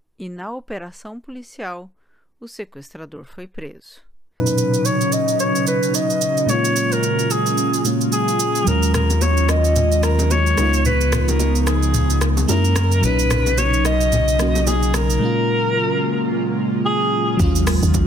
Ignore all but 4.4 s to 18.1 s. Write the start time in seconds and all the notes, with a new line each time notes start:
Already playing: A#2 B2 C#3 F#3 C#4 D#4 B4
4.46 shaker
4.58 shaker
4.74 shaker
4.85 C#5, shaker
5.01 shaker
5.12 D#5, shaker
5.28 shaker
5.40 C#5, shaker
5.56 shaker
5.67 B4, shaker
5.83 shaker
5.94 D#5, shaker
6.10 shaker
6.21 shaker
6.37 shaker
6.46 A#2 G#3 A#3 F4 C#5, shaker
6.51 C#4 F4
6.65 shaker
6.76 shaker
6.92 A#4, shaker
7.03 shaker
7.19 shaker
7.31 G#4, shaker
7.46 shaker
7.58 shaker
7.74 shaker
7.84 A#2 G#3 A#3 C#4 F4, shaker
8.01 shaker
8.12 G#4, shaker
8.28 shaker
8.40 shaker
8.55 shaker
8.64 D#2 D#3 F#3 G#3 C#4 A#4, low conga, shaker
8.68 C#4 F4
8.83 shaker
8.94 A#4, cross-stick, low bongo, low conga, shaker
9.10 low bongo, shaker
9.21 C#5, high bongo, shaker
9.37 shaker
9.49 D#5, cross-stick, shaker
9.64 shaker
9.76 low conga, shaker
9.92 shaker
10.03 A#4, cross-stick, shaker
10.19 low bongo, shaker
10.31 C#5, high bongo, shaker
10.46 shaker
10.55 C#2 C#3 F3 G#3 B3 D#4, cross-stick, low bongo, shaker
10.59 D#4 F4
10.73 shaker
10.85 B4, low conga, shaker
11.01 shaker
11.12 cross-stick, low bongo, low conga, shaker
11.28 A#4, low bongo, shaker
11.40 high bongo, shaker
11.55 shaker
11.62 A#4
11.67 G#4, cross-stick, shaker
11.83 shaker
11.94 low conga, shaker
12.10 shaker
12.21 cross-stick, shaker
12.37 low bongo, shaker
12.48 F#2 C#3 F#3 G#3 A#3 C#4 E4 A#4, high bongo, shaker
12.65 shaker
12.76 cross-stick, low bongo, shaker
12.92 shaker
13.01 B1 A#2 F#3 D#4 B4, low conga, shaker
13.05 C#4 D#4
13.19 shaker
13.31 cross-stick, low bongo, low conga, shaker
13.46 low bongo, shaker
13.58 C#5, high bongo, shaker
13.74 shaker
13.85 D#5, cross-stick, shaker
14.01 shaker
14.12 low conga, shaker
14.28 shaker
14.38 F#3 A#3 C#4 F#4, cross-stick, shaker
14.55 low bongo, shaker
14.67 G#4, high bongo, shaker
14.83 shaker
14.94 A#4, cross-stick, low bongo, shaker
15.10 shaker
15.19 A#2 G#3 A#3 F4
15.24 C#4 F4
16.86 G#4
17.37 D#2 C#3 F#3 G#3 D#4 F4, kick, impact, shaker
17.41 C#4 F4
17.55 shaker
17.67 cross-stick, open hi-hat, shaker
17.83 D#2, shaker
17.94 kick, shaker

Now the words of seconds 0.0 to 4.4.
e, na operação policial, o sequestrador foi preso.